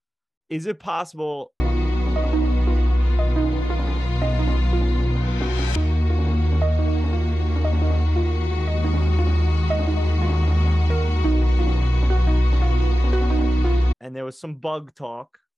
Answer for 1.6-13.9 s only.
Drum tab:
HH |x-x-x-x-x-xxxxx-|x-x-x-x-x-x-x-x-|xx-xx-x-x-xx--x-|x-x-x-x-x-x-x-x-|
SD |-----o-o-o------|-----oo--ooo--o-|-o---o-o-o--o-o-|-----oo--o-----o|

HH |x-x-x-x-x-xxxxx-|x-x-x-x-x-x-x-x-|x-x-x-x-x-xxxxx-|x-x-x-x-x-x-x-x-|
SD |-----o-o-o------|-----oo--o-----o|-----o-o-o------|-----oo--o-----o|

HH |x-x-x-x-x-xxxxx-|
SD |-----o-o-o------|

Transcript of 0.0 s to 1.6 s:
Is it possible?